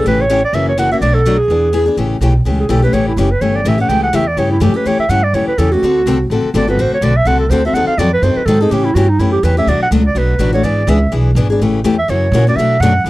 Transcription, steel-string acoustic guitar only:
0.06 C#3 E3 A3 C#4 G4
0.29 C#3 E3 A3 C#4 G4
0.54 C#3 E3 A#3 C#4 F#4
0.78 C#3 E3 A#3 C#4 F#4
0.91 A#3 C#4 F#4
1.02 B2 F#3 A3 D4 F#4
1.25 B2 F#3 A3 D4 F#4
1.50 E3 B3 D4 G#4
1.73 E3 B3 D4 G#4
1.86 B3 D4 G#4
1.97 C#3 E3 A3 C#4 G4
2.21 C#3 E3 A3 C#4 G4
2.45 C#3 E3 A3 C#4 G4
2.69 C#3 E3 A3 C#4 G4
2.82 A3 C#4 G4
2.93 C#3 E3 A3 C#4 G4
3.17 C#3 E3 A3 C#4 G4
3.41 C#3 E3 A3 C#4 G4
3.65 C#3 E3 A3 C#4 G4
3.78 A3 C#4 G4
3.89 C#3 E3 A3 C#4 G4
4.13 C#3 E3 A3 C#4 G4
4.37 C#3 E3 A3 C#4 G4
4.60 C#3 E3 A3 C#4 G4
4.74 A3 C#4 G4
4.85 C#3 E3 A3 C#4 G4
5.09 C#3 E3 A3 C#4 G4
5.34 C#3 E3 A3 C#4 G4
5.58 C#3 E3 A3 C#4 G4
5.72 A3 C#4 G4
5.83 D3 A3 C4 F#4 A4
6.07 D3 A3 C4 F#4 A4
6.31 D3 A3 C4 F#4 A4
6.54 D3 A3 C4 F#4 A4
6.67 C4 F#4 A4
6.79 D3 A3 C4 F#4 A4
7.02 D3 A3 C4 F#4 A4
7.25 D3 A3 C4 F#4 A4
7.51 D3 A3 C4 F#4 A4
7.65 C4 F#4 A4
7.75 D#3 F#3 C4 D#4 A4
7.99 D#3 F#3 C4 D#4 A4
8.23 D#3 F#3 C4 D#4 A4
8.48 D#3 F#3 C4 D#4 A4
8.61 C4 D#4 A4
8.71 C#3 E3 A3 C#4 G4
8.96 C#3 E3 A3 C#4 G4
9.19 C#3 E3 A3 C#4 G4
9.43 C#3 E3 A3 C#4 G4
9.57 A3 C#4 G4
9.67 B2 F#3 A3 D4 F#4
9.92 B2 F#3 A3 D4 F#4
10.15 B2 F#3 A3 D4 F#4
10.39 B2 F#3 A3 D4 F#4
10.53 A3 D4 F#4
10.63 E3 B3 D4 G#4
10.87 E3 B3 D4 G#4
11.12 E3 B3 D4 G#4
11.36 E3 B3 D4 G#4
11.50 B3 D4 G#4
11.61 C#3 E3 A3 C#4 G4
11.84 C#3 E3 A3 C#4 G4
12.08 C#3 E3 A#3 C#4 F#4
12.33 C#3 E3 A#3 C#4 F#4
12.48 A#3 C#4
12.58 B2 F#3 A3 D4 F#4
12.82 B2 F#3 A3 D4 F#4
13.06 E3 B3

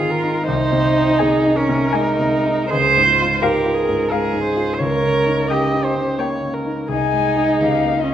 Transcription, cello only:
Already playing: F4
0.47 D#4
1.57 C#4
1.95 D#4
2.70 C5
3.42 A#4
4.11 G#4
4.73 C5
4.82 A#4
5.51 G4
6.92 D#4
8.04 C#4

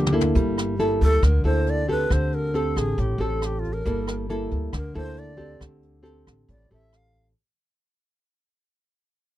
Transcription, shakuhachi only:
Already playing: G4
1.03 A4
1.24 A#4
1.46 C5
1.70 D5
1.91 B4
2.13 C5
2.34 A#4
2.56 A4
2.78 G#4
3.00 G4
3.21 A4
3.45 G4
3.59 F4
3.73 A#4
4.76 A#4
4.97 C5
5.19 D5
6.51 D5
6.73 E5
6.96 F5

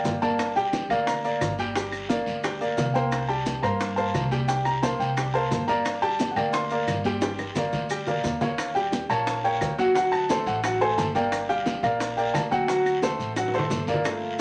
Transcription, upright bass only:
0.04 G1
0.89 D2
1.41 G1
2.27 D2
2.78 C2
3.63 G2
4.14 C2
5.00 C2
5.51 G1
6.36 D2
6.87 G1
7.73 D2
8.24 D#2
9.09 A#1
9.61 D2
10.46 A1
10.98 G1
11.83 A#1
12.34 D2
13.19 A1
13.70 G1

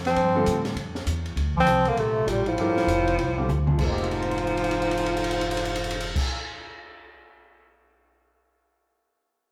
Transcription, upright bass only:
Already playing: F2
0.16 G2
0.47 A2
0.75 F2
1.06 E2
1.36 D2
1.66 C2
1.97 A#1
2.26 A1
2.56 G1
2.87 F1
3.19 C2
3.49 D2
3.79 F1

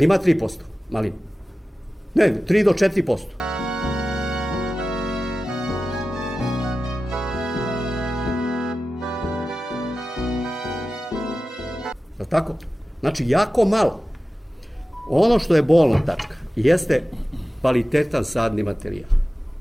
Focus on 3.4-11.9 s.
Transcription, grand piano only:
Already playing: C#2 C#3 E3 G#3 C#4 G#4
3.59 F#2 E3 F#3 A#3 C#4 F#4
3.81 C#2 C#3 E3 A#3 C#4 F#4
4.51 F#2 E3 F#3 A#3 C#4
4.55 F#4
5.45 B1 B2 D#3 B3 C#4 F#4
5.67 F#1 F#2 D#3 B3 C#4 F#4
6.37 B1 B2 D#3 B3 C#4 F#4
7.32 E2 E3 G#3 B3 F#4
7.54 B1 B2 E3 G#3 B3 F#4
8.26 E2 E3 G#3 B3 F#4
9.22 E2 D3 E3 G3 B3 E4
9.70 B1 B2 D3 G3 B3 E4
10.16 B1 B2 D#3 F#3 B3 F#4
10.64 F#1 F#2 D#3 F#3 B3 F#4
11.11 A1 A2 C3 A3 B3 E4
11.58 E1 E2 C3 A3 B3 E4

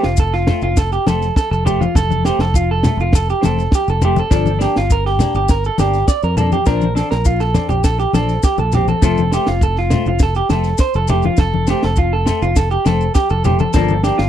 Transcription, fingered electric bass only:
0.04 F1
0.62 F1
1.07 F1
1.51 F1
1.95 F1
2.39 F1
2.97 F1
3.44 F1
3.88 F1
4.31 G1
4.77 G1
5.34 G1
5.80 G1
6.23 F2
6.67 A#1
7.12 A#1
7.71 A#1
8.14 A#1
8.58 A#1
9.02 F1
9.48 F1
10.06 F1
10.50 F1
10.95 F1
11.38 F1
11.84 F1
12.42 F1
12.86 F1
13.31 F1
13.75 G1
14.19 G1

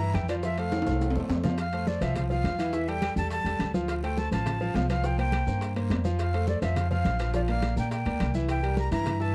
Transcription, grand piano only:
0.00 E3 E4 E5
0.29 F3 F4 F5
0.43 F3 F4 F5
0.58 A3 A4 C5
0.86 A3 A4 C5
1.15 A3 A4 C5
1.44 F3 F4 F5
1.73 A3 A4 C5
2.02 F3 F4 F5
2.30 F3 F4 F5
2.59 E3 E4 E5
2.73 E3 E4 E5
2.88 G3 G4 A4
3.17 G3 G4 A4
3.45 G3 G4 A4
3.74 F3 F4 F5
4.03 A3 A4 C5
4.32 F3 F4 F5
4.61 F3 F4 F5
4.90 F3 F4 F5
5.04 F3 F4 F5
5.18 A#3 A#4 C5
5.47 A#3 A#4 C5
5.76 A#3 A#4 C5
6.05 F3 F4 F5
6.34 A3 A4 C5
6.62 F3 F4 F5
6.91 F3 F4 F5
7.20 F3 F4 F5
7.34 F3 F4 F5
7.49 A#3 A#4 D5
7.77 A#3 A#4 D5
8.06 A#3 A#4 D5
8.35 E3 E4 E5
8.63 G3 G4 A#4
8.92 E3 E4 E5
9.20 E3 E4 E5

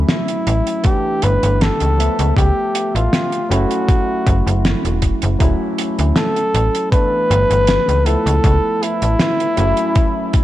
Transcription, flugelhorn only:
0.09 E4
0.86 G4
1.24 B4
1.62 A4
2.37 G4
2.95 F4
3.51 F#4
6.16 A4
6.92 B4
8.06 A4
8.82 E4

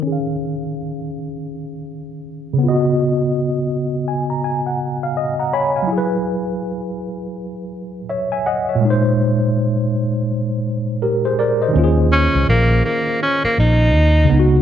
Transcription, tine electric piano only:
Already playing: D#3
0.02 C#4
0.07 G#4
0.12 F5
2.54 C#3
2.58 B3
2.64 F4
2.69 F#4 D#5
4.08 G#5
4.30 A#5
4.44 G#5
4.66 F#5
5.03 F5
5.17 D#5
5.39 F#5 A#5
5.53 C#5 G#5 B5
5.76 F5 G#5
5.82 F#3
5.87 E4
5.92 G#4
5.98 B4
8.09 C#5 E5
8.32 E5 G#5
8.46 D#5 F#5
8.69 C#5 E5
8.75 A#2
8.80 G#3
8.85 D#4
8.90 C5
11.02 G4 A#4
11.25 G#4 C5
11.39 A#4 D5
11.62 C5 D#5
11.68 D#3
11.73 C#4
11.78 F4
11.84 G#4
14.24 C#3
14.29 B3
14.34 D#4
14.39 F#4

